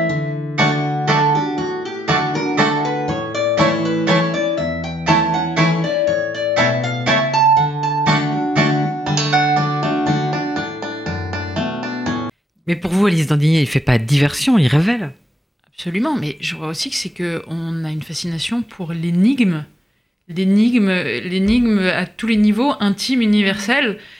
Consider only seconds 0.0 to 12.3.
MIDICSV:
0, 0, Header, 1, 5, 480
1, 0, Start_track
1, 0, Key_signature, 2, "major"
1, 0, Tempo, 498753
1, 83, Time_signature, 3, 2, 24, 8
1, 11834, End_track
2, 0, Start_track
2, 0, Title_t, "Resonator guitar played with a steel bar"
2, 0, Program_c, 0, 25
2, 0, Note_on_c, 0, 76, 101
2, 301, Note_off_c, 0, 76, 0
2, 1034, Note_on_c, 0, 69, 89
2, 1285, Note_off_c, 0, 69, 0
2, 1300, Note_on_c, 0, 67, 81
2, 1514, Note_off_c, 0, 67, 0
2, 1518, Note_on_c, 0, 66, 81
2, 1767, Note_off_c, 0, 66, 0
2, 1783, Note_on_c, 0, 67, 83
2, 1999, Note_off_c, 0, 67, 0
2, 2000, Note_on_c, 0, 69, 75
2, 2248, Note_off_c, 0, 69, 0
2, 2262, Note_on_c, 0, 70, 97
2, 2478, Note_off_c, 0, 70, 0
2, 2487, Note_on_c, 0, 69, 78
2, 2732, Note_off_c, 0, 69, 0
2, 2741, Note_on_c, 0, 71, 95
2, 2958, Note_off_c, 0, 71, 0
2, 2971, Note_on_c, 0, 73, 83
2, 3214, Note_off_c, 0, 73, 0
2, 3219, Note_on_c, 0, 74, 96
2, 3437, Note_off_c, 0, 74, 0
2, 3440, Note_on_c, 0, 73, 93
2, 3689, Note_off_c, 0, 73, 0
2, 3706, Note_on_c, 0, 71, 88
2, 3919, Note_on_c, 0, 73, 84
2, 3921, Note_off_c, 0, 71, 0
2, 4168, Note_off_c, 0, 73, 0
2, 4174, Note_on_c, 0, 74, 93
2, 4395, Note_off_c, 0, 74, 0
2, 4401, Note_on_c, 0, 76, 80
2, 4650, Note_off_c, 0, 76, 0
2, 4654, Note_on_c, 0, 79, 91
2, 4875, Note_off_c, 0, 79, 0
2, 4883, Note_on_c, 0, 81, 106
2, 5131, Note_off_c, 0, 81, 0
2, 5137, Note_on_c, 0, 78, 87
2, 5352, Note_off_c, 0, 78, 0
2, 5356, Note_on_c, 0, 76, 84
2, 5607, Note_off_c, 0, 76, 0
2, 5619, Note_on_c, 0, 74, 89
2, 5838, Note_off_c, 0, 74, 0
2, 5844, Note_on_c, 0, 73, 80
2, 6091, Note_off_c, 0, 73, 0
2, 6106, Note_on_c, 0, 74, 90
2, 6321, Note_off_c, 0, 74, 0
2, 6327, Note_on_c, 0, 76, 93
2, 6573, Note_off_c, 0, 76, 0
2, 6578, Note_on_c, 0, 77, 111
2, 6798, Note_off_c, 0, 77, 0
2, 6807, Note_on_c, 0, 76, 91
2, 7053, Note_off_c, 0, 76, 0
2, 7059, Note_on_c, 0, 81, 118
2, 7278, Note_off_c, 0, 81, 0
2, 7281, Note_on_c, 0, 78, 75
2, 7531, Note_off_c, 0, 78, 0
2, 7535, Note_on_c, 0, 81, 95
2, 7672, Note_off_c, 0, 81, 0
2, 11834, End_track
3, 0, Start_track
3, 0, Title_t, "Mandolin"
3, 0, Program_c, 1, 25
3, 556, Note_on_c, 1, 57, 89
3, 560, Note_on_c, 1, 66, 90
3, 565, Note_on_c, 1, 74, 84
3, 567, Note_on_c, 1, 81, 96
3, 652, Note_off_c, 1, 57, 0
3, 654, Note_off_c, 1, 66, 0
3, 656, Note_off_c, 1, 74, 0
3, 657, Note_off_c, 1, 81, 0
3, 1035, Note_on_c, 1, 57, 98
3, 1038, Note_on_c, 1, 66, 96
3, 1044, Note_on_c, 1, 74, 91
3, 1046, Note_on_c, 1, 81, 90
3, 1131, Note_off_c, 1, 57, 0
3, 1133, Note_off_c, 1, 66, 0
3, 1136, Note_off_c, 1, 74, 0
3, 1136, Note_off_c, 1, 81, 0
3, 2000, Note_on_c, 1, 57, 86
3, 2003, Note_on_c, 1, 66, 87
3, 2006, Note_on_c, 1, 74, 96
3, 2011, Note_on_c, 1, 81, 88
3, 2093, Note_off_c, 1, 57, 0
3, 2095, Note_off_c, 1, 66, 0
3, 2097, Note_off_c, 1, 74, 0
3, 2099, Note_off_c, 1, 81, 0
3, 2476, Note_on_c, 1, 57, 83
3, 2480, Note_on_c, 1, 66, 92
3, 2485, Note_on_c, 1, 74, 84
3, 2488, Note_on_c, 1, 81, 94
3, 2572, Note_off_c, 1, 57, 0
3, 2574, Note_off_c, 1, 66, 0
3, 2576, Note_off_c, 1, 74, 0
3, 2578, Note_off_c, 1, 81, 0
3, 3439, Note_on_c, 1, 57, 83
3, 3443, Note_on_c, 1, 64, 77
3, 3444, Note_on_c, 1, 73, 84
3, 3449, Note_on_c, 1, 81, 82
3, 3533, Note_off_c, 1, 57, 0
3, 3536, Note_off_c, 1, 64, 0
3, 3536, Note_off_c, 1, 73, 0
3, 3538, Note_off_c, 1, 81, 0
3, 3916, Note_on_c, 1, 57, 82
3, 3920, Note_on_c, 1, 64, 80
3, 3923, Note_on_c, 1, 73, 84
3, 3925, Note_on_c, 1, 81, 94
3, 4012, Note_off_c, 1, 57, 0
3, 4014, Note_off_c, 1, 64, 0
3, 4015, Note_off_c, 1, 73, 0
3, 4017, Note_off_c, 1, 81, 0
3, 4873, Note_on_c, 1, 57, 89
3, 4879, Note_on_c, 1, 64, 85
3, 4881, Note_on_c, 1, 73, 77
3, 4884, Note_on_c, 1, 81, 85
3, 4971, Note_off_c, 1, 57, 0
3, 4974, Note_off_c, 1, 64, 0
3, 4975, Note_off_c, 1, 73, 0
3, 4976, Note_off_c, 1, 81, 0
3, 5354, Note_on_c, 1, 57, 82
3, 5358, Note_on_c, 1, 64, 95
3, 5362, Note_on_c, 1, 73, 93
3, 5366, Note_on_c, 1, 81, 97
3, 5452, Note_off_c, 1, 57, 0
3, 5454, Note_off_c, 1, 64, 0
3, 5456, Note_off_c, 1, 73, 0
3, 5458, Note_off_c, 1, 81, 0
3, 6316, Note_on_c, 1, 57, 88
3, 6319, Note_on_c, 1, 64, 86
3, 6323, Note_on_c, 1, 73, 95
3, 6325, Note_on_c, 1, 81, 98
3, 6413, Note_off_c, 1, 57, 0
3, 6414, Note_off_c, 1, 64, 0
3, 6416, Note_off_c, 1, 73, 0
3, 6417, Note_off_c, 1, 81, 0
3, 6796, Note_on_c, 1, 57, 88
3, 6798, Note_on_c, 1, 64, 87
3, 6804, Note_on_c, 1, 73, 99
3, 6806, Note_on_c, 1, 81, 110
3, 6893, Note_off_c, 1, 57, 0
3, 6894, Note_off_c, 1, 64, 0
3, 6897, Note_off_c, 1, 73, 0
3, 6898, Note_off_c, 1, 81, 0
3, 7758, Note_on_c, 1, 57, 77
3, 7761, Note_on_c, 1, 66, 84
3, 7765, Note_on_c, 1, 74, 89
3, 7767, Note_on_c, 1, 81, 93
3, 7855, Note_off_c, 1, 57, 0
3, 7856, Note_off_c, 1, 66, 0
3, 7858, Note_off_c, 1, 74, 0
3, 7859, Note_off_c, 1, 81, 0
3, 8234, Note_on_c, 1, 57, 74
3, 8239, Note_on_c, 1, 66, 77
3, 8243, Note_on_c, 1, 74, 92
3, 8246, Note_on_c, 1, 81, 97
3, 8332, Note_off_c, 1, 57, 0
3, 8335, Note_off_c, 1, 66, 0
3, 8337, Note_off_c, 1, 74, 0
3, 8339, Note_off_c, 1, 81, 0
3, 8976, Note_on_c, 1, 78, 83
3, 9197, Note_off_c, 1, 78, 0
3, 9202, Note_on_c, 1, 74, 64
3, 9901, Note_off_c, 1, 74, 0
3, 11834, End_track
4, 0, Start_track
4, 0, Title_t, "Five-string banjo"
4, 0, Program_c, 2, 105
4, 568, Note_on_c, 2, 57, 62
4, 573, Note_on_c, 2, 62, 67
4, 574, Note_off_c, 2, 62, 0
4, 574, Note_on_c, 2, 62, 64
4, 678, Note_off_c, 2, 57, 0
4, 681, Note_off_c, 2, 62, 0
4, 1048, Note_on_c, 2, 57, 63
4, 1053, Note_on_c, 2, 62, 66
4, 1056, Note_off_c, 2, 62, 0
4, 1056, Note_on_c, 2, 62, 67
4, 1158, Note_off_c, 2, 57, 0
4, 1161, Note_off_c, 2, 62, 0
4, 2008, Note_on_c, 2, 57, 59
4, 2015, Note_on_c, 2, 62, 62
4, 2035, Note_off_c, 2, 62, 0
4, 2118, Note_off_c, 2, 57, 0
4, 2492, Note_on_c, 2, 57, 65
4, 2497, Note_on_c, 2, 62, 65
4, 2498, Note_off_c, 2, 62, 0
4, 2498, Note_on_c, 2, 62, 60
4, 2600, Note_off_c, 2, 57, 0
4, 2602, Note_off_c, 2, 62, 0
4, 3453, Note_on_c, 2, 57, 63
4, 3459, Note_on_c, 2, 61, 66
4, 3460, Note_on_c, 2, 64, 63
4, 3561, Note_off_c, 2, 57, 0
4, 3562, Note_off_c, 2, 61, 0
4, 3564, Note_off_c, 2, 64, 0
4, 3933, Note_on_c, 2, 57, 62
4, 3938, Note_on_c, 2, 64, 59
4, 3939, Note_on_c, 2, 61, 64
4, 4041, Note_off_c, 2, 57, 0
4, 4042, Note_off_c, 2, 61, 0
4, 4043, Note_off_c, 2, 64, 0
4, 4890, Note_on_c, 2, 57, 62
4, 4894, Note_on_c, 2, 61, 63
4, 4896, Note_on_c, 2, 64, 62
4, 4999, Note_off_c, 2, 57, 0
4, 5000, Note_off_c, 2, 61, 0
4, 5002, Note_off_c, 2, 64, 0
4, 5368, Note_on_c, 2, 57, 63
4, 5375, Note_on_c, 2, 61, 67
4, 5375, Note_on_c, 2, 64, 68
4, 5478, Note_off_c, 2, 57, 0
4, 5480, Note_off_c, 2, 61, 0
4, 5482, Note_off_c, 2, 64, 0
4, 6328, Note_on_c, 2, 57, 58
4, 6332, Note_on_c, 2, 61, 60
4, 6335, Note_on_c, 2, 64, 62
4, 6439, Note_off_c, 2, 57, 0
4, 6441, Note_off_c, 2, 61, 0
4, 6441, Note_off_c, 2, 64, 0
4, 6807, Note_on_c, 2, 57, 63
4, 6814, Note_on_c, 2, 61, 66
4, 6819, Note_on_c, 2, 64, 64
4, 6919, Note_off_c, 2, 57, 0
4, 6921, Note_off_c, 2, 61, 0
4, 6921, Note_off_c, 2, 64, 0
4, 7774, Note_on_c, 2, 57, 63
4, 7778, Note_on_c, 2, 62, 59
4, 7782, Note_off_c, 2, 62, 0
4, 7782, Note_on_c, 2, 62, 62
4, 7882, Note_off_c, 2, 57, 0
4, 7886, Note_off_c, 2, 62, 0
4, 8252, Note_on_c, 2, 57, 67
4, 8257, Note_on_c, 2, 62, 58
4, 8258, Note_off_c, 2, 62, 0
4, 8258, Note_on_c, 2, 62, 63
4, 8362, Note_off_c, 2, 57, 0
4, 8364, Note_off_c, 2, 62, 0
4, 8723, Note_on_c, 2, 55, 74
4, 8826, Note_off_c, 2, 55, 0
4, 8826, Note_on_c, 2, 57, 81
4, 8981, Note_on_c, 2, 62, 67
4, 9196, Note_off_c, 2, 62, 0
4, 9205, Note_off_c, 2, 57, 0
4, 9208, Note_on_c, 2, 62, 58
4, 9459, Note_on_c, 2, 57, 67
4, 9675, Note_off_c, 2, 62, 0
4, 9687, Note_on_c, 2, 62, 63
4, 9929, Note_off_c, 2, 62, 0
4, 9941, Note_on_c, 2, 62, 61
4, 10153, Note_off_c, 2, 62, 0
4, 10164, Note_on_c, 2, 62, 65
4, 10405, Note_off_c, 2, 62, 0
4, 10417, Note_on_c, 2, 62, 65
4, 10633, Note_off_c, 2, 62, 0
4, 10645, Note_on_c, 2, 62, 58
4, 10806, Note_off_c, 2, 57, 0
4, 10893, Note_off_c, 2, 62, 0
4, 10905, Note_on_c, 2, 62, 63
4, 11127, Note_on_c, 2, 57, 64
4, 11373, Note_off_c, 2, 62, 0
4, 11385, Note_on_c, 2, 62, 59
4, 11608, Note_off_c, 2, 62, 0
4, 11609, Note_on_c, 2, 61, 61
4, 11834, Note_off_c, 2, 57, 0
4, 11834, Note_off_c, 2, 61, 0
4, 11834, End_track
5, 0, Start_track
5, 0, Title_t, "Steel-string acoustic guitar"
5, 0, Program_c, 3, 25
5, 90, Note_on_c, 3, 50, 94
5, 550, Note_off_c, 3, 50, 0
5, 562, Note_on_c, 3, 50, 99
5, 569, Note_on_c, 3, 57, 100
5, 578, Note_on_c, 3, 62, 97
5, 579, Note_on_c, 3, 66, 106
5, 1019, Note_off_c, 3, 50, 0
5, 1023, Note_off_c, 3, 57, 0
5, 1028, Note_off_c, 3, 62, 0
5, 1028, Note_off_c, 3, 66, 0
5, 1033, Note_on_c, 3, 50, 79
5, 1042, Note_on_c, 3, 57, 96
5, 1052, Note_on_c, 3, 62, 86
5, 1058, Note_on_c, 3, 66, 102
5, 1282, Note_off_c, 3, 50, 0
5, 1284, Note_off_c, 3, 66, 0
5, 1286, Note_off_c, 3, 57, 0
5, 1292, Note_off_c, 3, 62, 0
5, 1295, Note_on_c, 3, 66, 61
5, 1315, Note_on_c, 3, 62, 50
5, 1512, Note_off_c, 3, 66, 0
5, 1521, Note_on_c, 3, 45, 88
5, 1522, Note_off_c, 3, 62, 0
5, 1998, Note_on_c, 3, 50, 88
5, 2007, Note_on_c, 3, 57, 90
5, 2012, Note_on_c, 3, 62, 103
5, 2018, Note_on_c, 3, 66, 102
5, 2237, Note_off_c, 3, 66, 0
5, 2245, Note_off_c, 3, 50, 0
5, 2249, Note_off_c, 3, 57, 0
5, 2249, Note_on_c, 3, 66, 58
5, 2251, Note_off_c, 3, 62, 0
5, 2272, Note_on_c, 3, 62, 50
5, 2437, Note_off_c, 3, 45, 0
5, 2469, Note_off_c, 3, 66, 0
5, 2477, Note_on_c, 3, 50, 77
5, 2481, Note_off_c, 3, 62, 0
5, 2484, Note_on_c, 3, 57, 98
5, 2492, Note_on_c, 3, 62, 82
5, 2498, Note_on_c, 3, 66, 84
5, 2937, Note_off_c, 3, 50, 0
5, 2941, Note_off_c, 3, 57, 0
5, 2945, Note_off_c, 3, 62, 0
5, 2948, Note_off_c, 3, 66, 0
5, 2964, Note_on_c, 3, 45, 89
5, 3439, Note_on_c, 3, 52, 91
5, 3449, Note_on_c, 3, 57, 93
5, 3455, Note_on_c, 3, 61, 91
5, 3461, Note_on_c, 3, 64, 105
5, 3879, Note_off_c, 3, 45, 0
5, 3899, Note_off_c, 3, 52, 0
5, 3904, Note_off_c, 3, 57, 0
5, 3906, Note_off_c, 3, 61, 0
5, 3910, Note_off_c, 3, 64, 0
5, 3919, Note_on_c, 3, 52, 86
5, 3929, Note_on_c, 3, 57, 87
5, 3934, Note_on_c, 3, 61, 84
5, 3940, Note_on_c, 3, 64, 91
5, 4157, Note_off_c, 3, 64, 0
5, 4166, Note_off_c, 3, 52, 0
5, 4168, Note_on_c, 3, 64, 53
5, 4171, Note_off_c, 3, 57, 0
5, 4173, Note_off_c, 3, 61, 0
5, 4191, Note_on_c, 3, 61, 48
5, 4390, Note_off_c, 3, 64, 0
5, 4401, Note_off_c, 3, 61, 0
5, 4406, Note_on_c, 3, 40, 88
5, 4876, Note_on_c, 3, 52, 84
5, 4888, Note_on_c, 3, 57, 94
5, 4894, Note_on_c, 3, 61, 106
5, 4900, Note_on_c, 3, 64, 88
5, 5119, Note_off_c, 3, 64, 0
5, 5125, Note_off_c, 3, 52, 0
5, 5131, Note_off_c, 3, 57, 0
5, 5131, Note_on_c, 3, 64, 53
5, 5133, Note_off_c, 3, 61, 0
5, 5153, Note_on_c, 3, 61, 46
5, 5320, Note_off_c, 3, 40, 0
5, 5351, Note_off_c, 3, 64, 0
5, 5362, Note_off_c, 3, 61, 0
5, 5362, Note_on_c, 3, 52, 85
5, 5367, Note_on_c, 3, 57, 86
5, 5374, Note_on_c, 3, 61, 98
5, 5378, Note_on_c, 3, 64, 97
5, 5604, Note_off_c, 3, 64, 0
5, 5608, Note_off_c, 3, 52, 0
5, 5610, Note_off_c, 3, 57, 0
5, 5614, Note_off_c, 3, 61, 0
5, 5616, Note_on_c, 3, 64, 56
5, 5638, Note_on_c, 3, 61, 51
5, 5834, Note_off_c, 3, 64, 0
5, 5845, Note_off_c, 3, 61, 0
5, 5845, Note_on_c, 3, 45, 91
5, 6323, Note_on_c, 3, 47, 96
5, 6760, Note_off_c, 3, 45, 0
5, 6782, Note_off_c, 3, 47, 0
5, 6799, Note_on_c, 3, 49, 89
5, 7260, Note_off_c, 3, 49, 0
5, 7281, Note_on_c, 3, 50, 87
5, 7743, Note_off_c, 3, 50, 0
5, 7754, Note_on_c, 3, 50, 88
5, 7764, Note_on_c, 3, 57, 96
5, 7771, Note_on_c, 3, 62, 87
5, 7779, Note_on_c, 3, 66, 89
5, 7998, Note_off_c, 3, 66, 0
5, 8005, Note_off_c, 3, 50, 0
5, 8009, Note_off_c, 3, 57, 0
5, 8010, Note_on_c, 3, 66, 58
5, 8013, Note_off_c, 3, 62, 0
5, 8031, Note_on_c, 3, 62, 49
5, 8231, Note_off_c, 3, 66, 0
5, 8237, Note_on_c, 3, 50, 77
5, 8239, Note_off_c, 3, 62, 0
5, 8244, Note_on_c, 3, 57, 88
5, 8250, Note_on_c, 3, 62, 88
5, 8257, Note_on_c, 3, 66, 101
5, 8483, Note_off_c, 3, 66, 0
5, 8486, Note_off_c, 3, 50, 0
5, 8490, Note_off_c, 3, 57, 0
5, 8493, Note_off_c, 3, 62, 0
5, 8494, Note_on_c, 3, 66, 60
5, 8514, Note_on_c, 3, 62, 46
5, 8714, Note_off_c, 3, 66, 0
5, 8724, Note_off_c, 3, 62, 0
5, 8727, Note_on_c, 3, 50, 90
5, 9193, Note_off_c, 3, 50, 0
5, 9204, Note_on_c, 3, 50, 90
5, 9209, Note_on_c, 3, 57, 92
5, 9218, Note_on_c, 3, 62, 98
5, 9225, Note_on_c, 3, 66, 101
5, 9445, Note_off_c, 3, 66, 0
5, 9450, Note_off_c, 3, 50, 0
5, 9453, Note_off_c, 3, 57, 0
5, 9456, Note_on_c, 3, 66, 66
5, 9457, Note_off_c, 3, 62, 0
5, 9478, Note_on_c, 3, 62, 51
5, 9675, Note_off_c, 3, 66, 0
5, 9680, Note_on_c, 3, 50, 84
5, 9683, Note_off_c, 3, 62, 0
5, 9691, Note_on_c, 3, 57, 87
5, 9695, Note_on_c, 3, 62, 98
5, 9700, Note_on_c, 3, 66, 93
5, 9923, Note_off_c, 3, 66, 0
5, 9928, Note_off_c, 3, 50, 0
5, 9933, Note_off_c, 3, 57, 0
5, 9935, Note_off_c, 3, 62, 0
5, 9935, Note_on_c, 3, 66, 59
5, 9957, Note_on_c, 3, 62, 55
5, 10154, Note_off_c, 3, 66, 0
5, 10166, Note_off_c, 3, 62, 0
5, 10170, Note_on_c, 3, 45, 88
5, 10646, Note_on_c, 3, 42, 91
5, 11083, Note_off_c, 3, 45, 0
5, 11104, Note_off_c, 3, 42, 0
5, 11127, Note_on_c, 3, 47, 89
5, 11585, Note_off_c, 3, 47, 0
5, 11606, Note_on_c, 3, 45, 95
5, 11834, Note_off_c, 3, 45, 0
5, 11834, End_track
0, 0, End_of_file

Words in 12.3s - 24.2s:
Mais pour vous, Alice Dandigné, il fait pas diversion, il révèle. Absolument, mais je vois aussi que c'est qu'on a une fascination pour l'énigme, l'énigme, l'énigme à tous les niveaux, intime, universel,